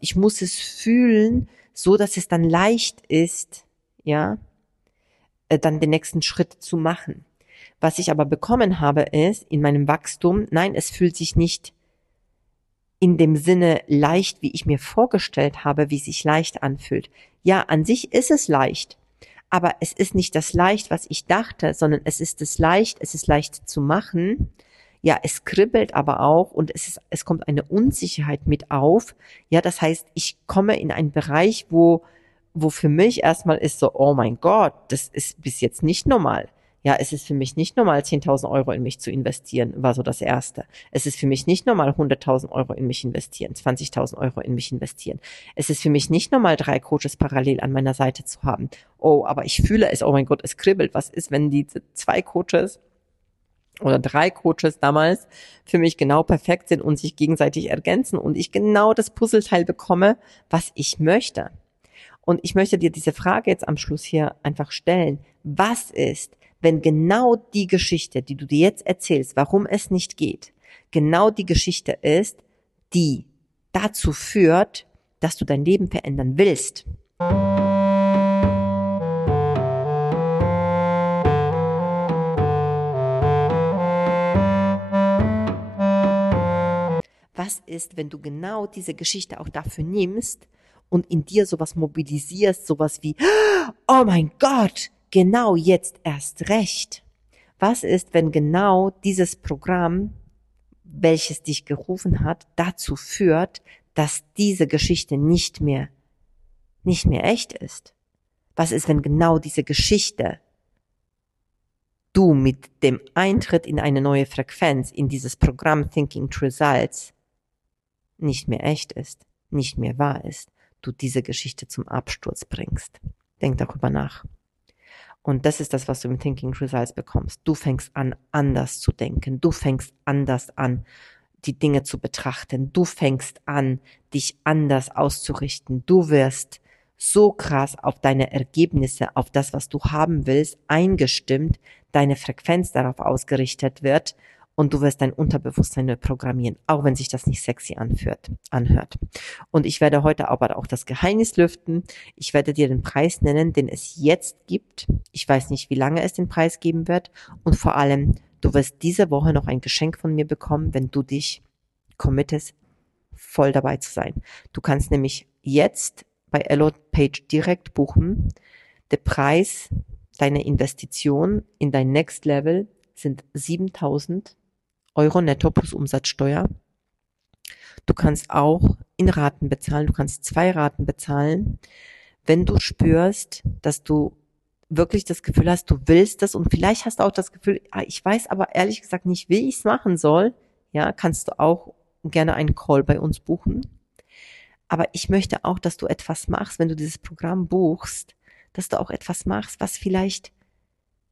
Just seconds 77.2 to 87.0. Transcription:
77.20 77.33 F3 medium
77.30 78.99 G3 loud
77.30 frame drum medium
77.30 darbuka dum medium
77.44 darbuka ka soft
77.57 darbuka tek medium
77.57 frame drum medium
78.01 darbuka ka soft
78.14 darbuka tek medium
78.14 frame drum medium
78.43 frame drum medium
78.43 darbuka dum medium
79.00 79.29 E3 medium
79.27 79.57 D3 medium
79.27 darbuka dum medium
79.27 frame drum medium
79.55 79.86 C3 medium
79.55 darbuka tek medium
79.55 frame drum medium
79.84 80.13 D3 medium
80.12 80.42 E3 medium
80.12 darbuka tek medium
80.12 frame drum medium
80.40 81.23 F3 medium
80.40 darbuka dum medium
80.40 frame drum medium
81.23 81.53 D3 medium
81.23 frame drum medium
81.23 darbuka dum loud
81.51 81.81 E3 medium
81.51 darbuka tek medium
81.79 82.10 F3 medium
82.08 82.35 E3 medium
82.08 darbuka tek medium
82.08 frame drum medium
82.36 82.94 D3 medium
82.36 darbuka dum medium
82.36 frame drum medium
82.93 83.22 C3 medium
83.21 83.50 D3 medium
83.21 darbuka dum medium
83.21 frame drum medium
83.48 83.74 E3 medium
83.48 frame drum medium
83.72 83.79 G3 medium
83.77 84.36 F3 medium
84.06 darbuka tek medium
84.06 frame drum medium
84.34 84.74 G3 loud
84.34 darbuka dum medium
84.34 frame drum medium
84.91 85.21 G3 medium
85.19 85.47 A3 medium
85.19 darbuka dum medium
85.19 frame drum medium
85.33 darbuka ka soft
85.47 darbuka tek medium
85.47 frame drum medium
85.77 86.34 G3 loud
86.03 darbuka tek medium
86.03 frame drum medium
86.31 86.90 F3 loud
86.31 darbuka dum medium
86.31 frame drum medium
86.88 87.00 E3 medium

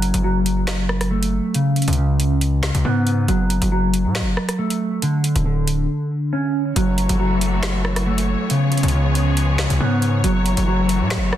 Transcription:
0.00 0.12 F#1 loud
0.00 0.23 F#3 medium
0.00 closed hi-hat medium
0.14 1.40 F#1 loud
0.14 closed hi-hat medium
0.24 1.54 F#3 medium
0.46 closed hi-hat medium
0.67 finger snap loud
0.67 snare loud
0.67 closed hi-hat medium
0.89 cross-stick medium
1.01 cross-stick medium
1.01 closed hi-hat medium
1.11 1.54 A3 medium
1.23 closed hi-hat medium
1.54 1.96 C#3 medium
1.54 closed hi-hat medium
1.76 closed hi-hat soft
1.82 closed hi-hat medium
1.88 2.71 C#2 loud
1.88 closed hi-hat medium
1.93 closed hi-hat medium
1.98 3.28 C#3 medium
2.20 closed hi-hat medium
2.41 closed hi-hat medium
2.63 finger snap medium
2.63 snare loud
2.75 2.84 C#2 loud
2.75 closed hi-hat medium
2.85 3.27 G#2 loud
2.85 3.28 B3 medium
3.07 closed hi-hat medium
3.28 3.60 F#1 loud
3.28 3.70 F#3 medium
3.28 closed hi-hat medium
3.50 closed hi-hat medium
3.62 4.07 F#1 loud
3.62 closed hi-hat medium
3.72 5.02 F#3 medium
3.94 closed hi-hat medium
4.05 4.23 A2 loud
4.15 finger snap loud
4.15 snare loud
4.15 closed hi-hat medium
4.21 4.36 F#1 loud
4.37 cross-stick medium
4.49 cross-stick medium
4.49 closed hi-hat medium
4.58 5.02 A3 medium
4.70 closed hi-hat medium
5.02 5.44 D3 medium
5.02 closed hi-hat medium
5.24 closed hi-hat medium
5.36 5.87 D1 loud
5.36 closed hi-hat medium
5.46 6.75 D3 medium
5.67 closed hi-hat medium
6.33 6.76 C#4 medium
6.76 7.08 F#1 loud
6.76 8.48 E3 medium
6.76 7.18 F#3 medium
6.76 8.48 A3 medium
6.76 8.48 F#4 medium
6.76 11.38 C#5 medium
6.76 closed hi-hat medium
6.98 closed hi-hat medium
7.09 8.36 F#1 loud
7.09 closed hi-hat medium
7.20 8.50 F#3 medium
7.41 closed hi-hat medium
7.63 finger snap loud
7.63 snare loud
7.63 closed hi-hat medium
7.85 cross-stick medium
7.96 cross-stick medium
7.96 closed hi-hat medium
8.06 8.50 A3 medium
8.18 closed hi-hat medium
8.50 8.92 C#3 medium
8.50 10.22 F3 medium
8.50 10.22 B3 medium
8.50 10.22 G#4 medium
8.50 closed hi-hat medium
8.72 closed hi-hat soft
8.77 closed hi-hat medium
8.83 9.67 C#2 loud
8.83 closed hi-hat medium
8.88 closed hi-hat medium
8.93 10.24 C#3 medium
9.15 closed hi-hat medium
9.37 closed hi-hat medium
9.58 finger snap medium
9.58 snare loud
9.70 9.80 C#2 loud
9.70 closed hi-hat medium
9.80 10.22 G#2 loud
9.80 10.24 B3 medium
10.02 closed hi-hat medium
10.24 10.56 F#1 loud
10.24 11.38 E3 medium
10.24 10.66 F#3 loud
10.24 11.38 A3 medium
10.24 11.38 F#4 medium
10.24 closed hi-hat medium
10.46 closed hi-hat medium
10.57 11.02 F#1 loud
10.57 closed hi-hat medium
10.67 11.38 F#3 medium
10.89 closed hi-hat medium
11.01 11.18 A2 loud
11.10 finger snap loud
11.10 snare loud
11.10 closed hi-hat medium
11.17 11.32 F#1 loud
11.33 cross-stick medium

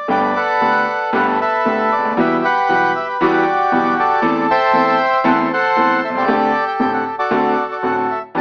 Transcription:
0.08 0.31 G1 medium
0.08 0.30 G2 medium
0.08 0.30 D3 medium
0.08 0.30 A3 medium
0.08 0.31 B3 medium
0.08 0.30 G4 medium
0.08 0.34 B4 medium
0.08 1.10 D5 medium
0.08 0.22 G5 medium
0.36 1.13 A4 medium
0.36 1.13 B4 medium
0.36 1.10 F#5 medium
0.61 0.83 D2 soft
0.61 0.83 D3 soft
0.61 0.83 A3 soft
0.61 0.83 B3 soft
0.61 0.83 G4 soft
1.13 1.35 G1 medium
1.13 1.35 G2 medium
1.13 1.35 D3 medium
1.13 1.35 A3 medium
1.13 1.35 B3 medium
1.13 1.35 G4 medium
1.13 1.40 A4 medium
1.13 1.40 B4 medium
1.13 1.26 F#5 medium
1.41 2.14 A4 medium
1.41 2.14 B4 medium
1.41 1.94 E5 medium
1.65 1.87 D2 medium
1.65 1.87 D3 medium
1.65 1.87 A3 soft
1.65 1.87 B3 soft
1.65 1.87 G4 soft
1.92 2.18 D5 medium
1.98 2.04 C#2 soft
2.05 2.11 D2 medium
2.11 2.17 D#2 medium
2.17 2.39 E2 medium
2.17 2.39 E3 medium
2.17 2.39 G3 medium
2.17 2.39 B3 medium
2.17 2.39 F#4 medium
2.17 3.17 G4 medium
2.17 2.43 B4 medium
2.17 2.45 E5 medium
2.44 3.43 B4 medium
2.44 2.92 F#5 medium
2.69 2.90 B1 medium
2.69 2.91 B2 medium
2.69 2.90 E3 soft
2.69 2.90 G3 soft
2.69 2.91 B3 soft
2.69 2.91 F#4 medium
2.96 3.07 E5 medium
3.21 3.42 E2 medium
3.21 3.42 E3 medium
3.21 3.42 G3 medium
3.21 3.42 B3 medium
3.21 3.42 F#4 medium
3.21 4.20 F#4 medium
3.21 4.20 G4 medium
3.21 3.94 D5 medium
3.72 3.93 B1 medium
3.72 3.93 B2 medium
3.72 3.93 E3 soft
3.72 3.93 G3 soft
3.72 3.93 B3 soft
3.72 3.93 F#4 medium
4.00 4.97 A4 medium
4.00 4.46 D5 medium
4.22 4.44 E2 medium
4.22 4.44 E3 medium
4.22 4.44 A3 medium
4.22 4.44 C4 medium
4.22 4.44 A4 medium
4.50 5.25 C5 medium
4.50 5.48 E5 medium
4.50 5.29 G5 loud
4.73 4.96 E2 medium
4.73 4.95 E3 medium
4.73 4.95 A3 soft
4.73 4.95 C4 soft
4.73 4.95 A4 medium
5.24 5.46 E2 medium
5.24 5.46 E3 medium
5.24 5.47 A3 medium
5.24 5.46 C4 medium
5.24 5.47 A4 medium
5.24 5.52 A4 medium
5.24 5.51 C5 medium
5.24 5.38 F#5 medium
5.53 6.16 A4 medium
5.53 6.25 C5 medium
5.53 6.00 F#5 loud
5.77 5.98 E2 medium
5.77 5.98 E3 medium
5.77 5.98 A3 soft
5.77 5.98 C4 soft
5.77 5.98 A4 medium
6.05 6.10 E5 medium
6.09 6.15 B1 soft
6.15 6.22 C2 medium
6.15 7.16 G4 medium
6.15 7.15 A4 medium
6.15 6.64 D5 medium
6.23 6.28 C#2 medium
6.28 6.50 D2 medium
6.28 6.50 D3 medium
6.28 6.50 A3 medium
6.28 6.50 C4 medium
6.28 6.50 G4 medium
6.68 6.73 G5 medium
6.80 7.01 A1 medium
6.80 7.01 A2 medium
6.80 7.01 D3 soft
6.80 7.01 A3 soft
6.80 7.01 C4 soft
6.80 7.02 G4 medium
6.80 6.92 G5 medium
6.94 7.05 F#5 medium
7.19 8.19 F#4 medium
7.19 8.19 A4 medium
7.19 7.67 D5 medium
7.31 7.53 D2 medium
7.31 7.53 D3 medium
7.31 7.53 A3 medium
7.31 7.53 C4 medium
7.31 7.53 F#4 medium
7.72 7.77 D5 medium
7.83 8.05 A1 medium
7.83 8.05 A2 soft
7.83 8.05 D3 soft
7.83 8.05 A3 soft
7.83 8.05 C4 soft
7.83 8.05 F#4 soft
7.83 7.96 F#5 medium
8.11 8.22 E5 medium
8.35 8.41 E2 medium
8.35 8.41 E3 medium
8.35 8.41 B3 medium
8.35 8.41 D4 medium
8.35 8.41 G4 medium
8.35 8.41 D5 medium
8.35 8.41 A5 medium

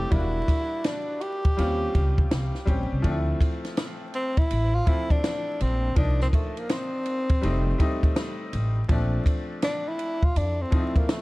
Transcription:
0.00 0.13 G4 loud
0.11 0.39 E1 medium
0.11 1.40 G3 medium
0.11 1.40 A#3 medium
0.11 1.41 D4 medium
0.11 0.87 E4 loud
0.11 0.21 F4 medium
0.11 kick loud
0.11 ride medium
0.20 1.45 F#4 medium
0.48 kick medium
0.48 ride medium
0.84 1.24 D4 medium
0.84 snare loud
0.84 hi-hat pedal medium
0.84 ride medium
1.21 2.68 G4 loud
1.21 ride soft
1.45 kick medium
1.45 ride soft
1.57 1.86 D#2 medium
1.57 2.56 G3 medium
1.57 2.56 C4 medium
1.57 2.57 C#4 medium
1.57 2.57 F4 medium
1.57 ride medium
1.95 2.22 C#2 medium
1.95 kick medium
1.95 ride medium
2.18 kick medium
2.31 2.49 C2 medium
2.31 snare loud
2.31 hi-hat pedal medium
2.31 ride medium
2.55 snare soft
2.65 2.86 A#1 medium
2.65 2.99 G3 medium
2.65 3.00 C4 medium
2.65 3.00 C#4 medium
2.65 3.01 G4 medium
2.65 kick medium
2.65 ride medium
2.92 3.01 C2 medium
3.02 3.32 D2 loud
3.02 4.32 F3 medium
3.02 4.32 A3 medium
3.02 4.33 C4 medium
3.02 3.13 D4 medium
3.02 kick loud
3.02 ride medium
3.12 4.37 E4 loud
3.41 kick medium
3.41 ride medium
3.65 snare soft
3.65 ride soft
3.77 snare loud
3.77 hi-hat pedal medium
3.77 ride medium
4.14 4.40 C4 medium
4.14 ride soft
4.37 4.77 E4 medium
4.37 kick medium
4.37 ride soft
4.51 4.79 A1 medium
4.51 ride medium
4.75 4.90 F4 medium
4.85 5.85 F3 medium
4.85 5.85 A3 medium
4.85 5.86 C4 medium
4.85 5.13 E4 loud
4.85 5.86 E4 medium
4.85 kick medium
4.85 ride medium
5.10 5.63 D4 medium
5.10 kick medium
5.10 ride soft
5.24 snare loud
5.24 hi-hat pedal medium
5.24 ride medium
5.61 5.88 A#1 medium
5.61 5.98 C4 medium
5.61 ride medium
5.95 6.24 C2 loud
5.95 7.25 F3 medium
5.95 7.25 A#3 medium
5.95 7.26 D4 medium
5.95 6.20 D4 medium
5.95 7.26 D#4 medium
5.95 kick loud
5.95 ride medium
6.20 6.28 C4 medium
6.20 snare soft
6.33 6.60 A3 medium
6.33 kick medium
6.33 ride medium
6.57 6.73 A#3 medium
6.57 ride soft
6.69 8.54 C4 medium
6.69 snare loud
6.69 hi-hat pedal medium
6.69 ride medium
7.06 ride soft
7.29 kick medium
7.29 ride medium
7.41 7.71 F1 loud
7.41 7.75 G3 medium
7.41 7.76 A3 medium
7.41 7.76 C4 medium
7.41 7.77 D#4 medium
7.41 ride medium
7.78 8.77 G3 medium
7.78 8.78 A3 medium
7.78 8.79 C4 medium
7.78 8.79 D#4 loud
7.78 kick medium
7.78 ride medium
8.03 kick medium
8.03 ride soft
8.16 snare loud
8.16 hi-hat pedal medium
8.16 ride medium
8.53 8.81 A1 medium
8.53 ride medium
8.89 9.17 A#1 loud
8.89 10.18 F3 medium
8.89 10.18 A3 medium
8.89 10.19 C4 medium
8.89 10.19 D4 medium
8.89 kick loud
8.89 ride medium
9.26 kick medium
9.26 ride medium
9.62 9.90 D4 loud
9.62 snare loud
9.62 hi-hat pedal medium
9.62 ride medium
9.89 10.26 E4 loud
9.99 ride medium
10.23 10.39 F4 medium
10.23 kick medium
10.36 10.64 F2 medium
10.36 10.63 D4 loud
10.36 ride medium
10.62 10.99 C4 medium
10.71 11.21 F3 medium
10.71 11.21 A3 medium
10.71 11.21 C4 medium
10.71 10.82 D#4 medium
10.71 kick medium
10.71 ride medium
10.80 11.21 E4 medium
10.96 11.12 A#3 medium
10.96 kick medium
10.96 ride soft
11.09 11.21 A3 medium
11.09 snare loud
11.09 hi-hat pedal medium
11.09 ride medium

